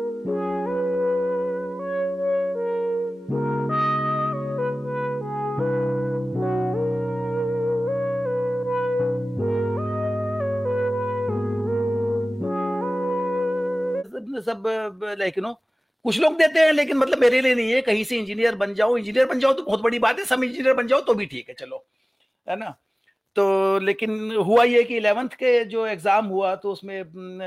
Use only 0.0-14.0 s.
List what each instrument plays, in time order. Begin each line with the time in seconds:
Already playing: tine electric piano G#3 B3 D#4 F#4 G#4
0.25 tine electric piano F#3 C#4 F4 G#4 C#5, soft synth lead G#4
0.65 soft synth lead B4
1.79 soft synth lead C#5
2.17 soft synth lead C#5
2.55 soft synth lead A#4
3.28 tine electric piano C#3 G#3 B3 D#4 F#4 G#4, soft synth lead A#4
3.69 soft synth lead D#5
4.33 soft synth lead C#5
4.58 soft synth lead B4
4.83 soft synth lead B4
5.21 soft synth lead G#4
5.57 tine electric piano C3 G3 D4 E4 B4, soft synth lead B4
6.32 tine electric piano B2 F#3 C#4 D#4 A4, soft synth lead F#4
6.42 tine electric piano C#5
6.73 soft synth lead A#4
7.87 soft synth lead C#5
8.25 soft synth lead B4
8.63 soft synth lead B4
8.99 tine electric piano B2 F#3 C#4 D#4 B4
9.36 tine electric piano G#2 G#3 B3 F#4 G#4, soft synth lead A#4
9.77 soft synth lead D#5
10.40 soft synth lead C#5
10.65 soft synth lead B4
10.91 soft synth lead B4
11.27 tine electric piano G#2 G#3 A#3 F#4 A#4, soft synth lead G#4
11.35 tine electric piano B3
11.66 soft synth lead A#4
12.40 tine electric piano F#3 C#4 F4 G#4 C#5, soft synth lead G#4
12.81 soft synth lead B4
13.94 soft synth lead C#5